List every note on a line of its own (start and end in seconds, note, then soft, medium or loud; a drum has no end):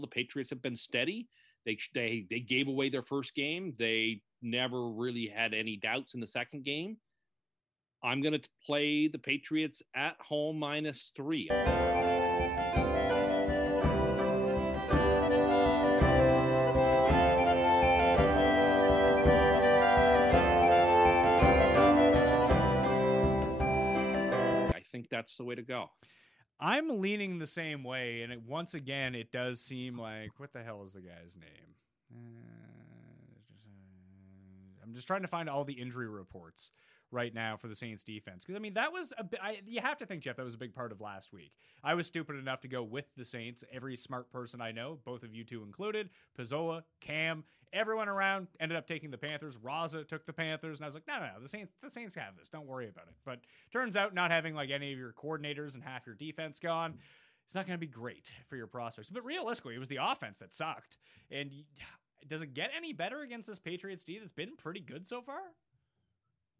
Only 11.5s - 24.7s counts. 11.50 11.63 G2 medium
11.50 11.65 B3 medium
11.50 11.62 D4 soft
11.50 11.68 G4 medium
11.50 11.62 B4 soft
11.50 11.64 D5 medium
11.50 frame drum soft
11.64 12.46 F2 medium
11.64 12.70 A3 soft
11.64 12.02 C4 medium
11.64 12.71 F4 soft
11.64 12.02 A4 medium
11.64 12.71 C5 soft
11.64 11.92 F5 medium
11.64 frame drum medium
11.68 12.44 F2 soft
11.94 12.03 G5 medium
12.02 12.48 C4 medium
12.02 12.73 A4 medium
12.02 12.21 F5 medium
12.19 12.38 A5 medium
12.39 12.45 G5 loud
12.39 frame drum soft
12.57 12.74 F5 medium
12.57 frame drum soft
12.73 13.80 G2 medium
12.73 13.80 G2 soft
12.73 13.08 C4 medium
12.73 13.09 F4 soft
12.73 13.12 F4 medium
12.73 13.09 C5 soft
12.73 12.81 G5 medium
12.73 frame drum medium
12.93 13.13 E5 medium
13.09 13.46 B3 medium
13.09 13.80 D4 soft
13.09 13.46 D4 medium
13.09 13.81 B4 soft
13.09 13.28 F5 medium
13.28 13.46 E5 medium
13.47 13.83 B3 medium
13.47 13.85 D4 medium
13.47 13.74 D5 medium
13.47 frame drum soft
13.66 frame drum soft
13.75 13.79 B4 medium
13.80 14.71 C3 soft
13.80 14.73 C3 medium
13.80 14.20 G3 soft
13.80 14.17 E4 soft
13.80 14.20 E4 medium
13.80 14.17 G4 soft
13.80 14.22 B4 medium
13.80 frame drum medium
14.18 14.74 G3 soft
14.18 14.89 E4 soft
14.18 14.28 E4 medium
14.18 14.89 G4 soft
14.18 14.25 D5 medium
14.24 14.57 C5 medium
14.47 14.55 F4 medium
14.55 14.74 E4 medium
14.55 frame drum soft
14.74 14.93 G4 medium
14.74 frame drum medium
14.88 15.97 G2 medium
14.88 15.96 B3 soft
14.88 15.97 D4 soft
14.88 15.97 G4 medium
14.93 16.04 G2 medium
14.93 15.27 B3 medium
14.93 15.27 D4 medium
14.93 15.19 D5 loud
14.93 frame drum medium
15.21 15.29 E5 loud
15.30 16.01 B3 medium
15.30 16.02 D4 medium
15.30 15.36 D5 loud
15.48 15.67 F5 loud
15.65 15.85 E5 medium
15.65 frame drum soft
15.84 16.01 D5 loud
15.84 frame drum soft
15.98 17.06 C3 medium
15.98 17.04 C4 medium
15.98 16.72 C4 medium
15.98 17.05 E4 soft
15.98 16.73 E4 medium
15.98 17.06 G4 soft
15.98 16.21 D5 loud
15.98 frame drum medium
16.02 17.09 C3 medium
16.20 16.65 C5 medium
16.66 16.70 B4 medium
16.74 17.09 C4 medium
16.74 17.09 E4 medium
16.74 17.01 C5 loud
16.74 frame drum medium
16.93 frame drum medium
17.02 18.12 C4 medium
17.02 17.12 E5 medium
17.07 18.14 F2 medium
17.07 18.19 F2 medium
17.07 17.45 C4 medium
17.07 18.13 F4 soft
17.07 18.14 A4 soft
17.07 17.45 A4 medium
17.07 17.36 F5 loud
17.07 frame drum medium
17.37 17.45 G5 loud
17.46 18.16 C4 medium
17.46 18.16 A4 medium
17.46 17.52 F5 loud
17.64 17.84 A5 loud
17.82 18.01 G5 loud
17.82 frame drum medium
17.99 18.17 F5 loud
17.99 frame drum medium
18.14 20.35 G2 medium
18.14 20.29 G2 medium
18.14 20.28 B3 medium
18.14 19.23 B3 medium
18.14 20.29 D4 medium
18.14 20.29 G4 medium
18.14 19.23 G4 medium
18.14 18.23 F5 loud
18.14 frame drum medium
18.35 18.79 E5 loud
18.81 18.88 D5 loud
18.89 19.16 E5 loud
18.89 frame drum soft
19.08 frame drum medium
19.16 19.21 G5 loud
19.25 19.61 B3 medium
19.25 19.60 G4 medium
19.25 19.52 D5 loud
19.25 frame drum medium
19.53 19.60 E5 loud
19.61 20.35 B3 medium
19.61 20.32 G4 medium
19.61 19.79 D5 loud
19.80 19.98 F5 loud
19.97 20.17 E5 loud
19.97 frame drum medium
20.15 20.33 D5 loud
20.15 frame drum medium
20.30 21.40 F2 medium
20.30 21.37 F2 medium
20.30 21.36 C4 medium
20.30 20.69 C4 medium
20.30 21.37 F4 medium
20.30 21.38 A4 medium
20.30 20.68 A4 medium
20.30 20.39 F5 loud
20.30 frame drum medium
20.61 20.70 G5 loud
20.68 21.40 C4 medium
20.68 21.39 A4 medium
20.68 20.86 F5 loud
20.87 21.07 A5 loud
21.05 21.23 G5 loud
21.05 frame drum soft
21.24 21.43 F5 loud
21.24 frame drum medium
21.38 21.75 G2 medium
21.38 21.74 G2 medium
21.38 21.74 C4 medium
21.38 21.79 C4 medium
21.38 21.75 F4 medium
21.38 21.78 F4 medium
21.38 21.75 G4 medium
21.42 21.58 G5 loud
21.42 frame drum medium
21.59 21.65 E5 loud
21.74 22.15 G2 medium
21.74 22.10 G2 medium
21.74 22.46 B3 medium
21.74 22.13 B3 medium
21.74 22.47 D4 medium
21.74 22.12 D4 medium
21.74 22.47 G4 medium
21.74 21.94 F5 loud
21.95 22.12 E5 loud
22.12 22.49 B2 medium
22.12 22.47 B2 medium
22.12 22.49 B3 medium
22.12 22.51 D4 medium
22.12 22.40 D5 loud
22.12 22.17 E5 loud
22.12 frame drum medium
22.32 frame drum medium
22.40 22.48 B4 medium
22.47 23.40 C3 medium
22.47 23.38 C3 medium
22.47 22.86 G3 medium
22.47 22.82 C4 medium
22.47 22.83 E4 soft
22.47 22.87 E4 medium
22.47 22.85 G4 medium
22.47 22.54 C5 loud
22.47 frame drum medium
22.53 22.87 B4 loud
22.83 23.56 C4 medium
22.83 23.57 E4 medium
22.83 23.41 E4 medium
22.83 23.57 G4 medium
22.83 23.23 C5 medium
22.87 23.41 G3 medium
23.23 frame drum medium
23.42 frame drum medium
23.59 24.34 C3 medium
23.59 24.28 C3 soft
23.59 24.28 G3 medium
23.59 24.28 E4 medium
23.59 24.16 G5 medium
23.59 frame drum medium
23.95 24.28 C4 soft
23.95 24.28 E4 soft
23.95 24.29 G4 soft
24.14 24.35 D5 medium
24.14 frame drum soft
24.31 24.64 B2 medium
24.31 24.68 B2 medium
24.31 24.70 G3 medium
24.31 24.66 E4 medium
24.31 24.65 E4 soft
24.31 24.65 G4 soft
24.31 24.64 C5 soft
24.31 24.70 E5 medium
24.51 frame drum soft
24.67 24.72 A2 soft
24.67 24.72 A3 soft
24.67 24.72 E4 medium
24.67 24.72 C5 medium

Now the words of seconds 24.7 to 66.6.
I think that's the way to go. I'm leaning the same way, and it, once again, it does seem like what the hell is the guy's name? Uh, I'm just trying to find all the injury reports right now for the Saints defense. Because, I mean, that was a I, you have to think, Jeff, that was a big part of last week. I was stupid enough to go with the Saints. Every smart person I know, both of you two included, Pizzola, Cam, everyone around ended up taking the Panthers. Raza took the Panthers. And I was like, no, no, no, the Saints, the Saints have this. Don't worry about it. But turns out not having like any of your coordinators and half your defense gone. It's not going to be great for your prospects. But realistically, it was the offense that sucked. And does it get any better against this Patriots D that's been pretty good so far?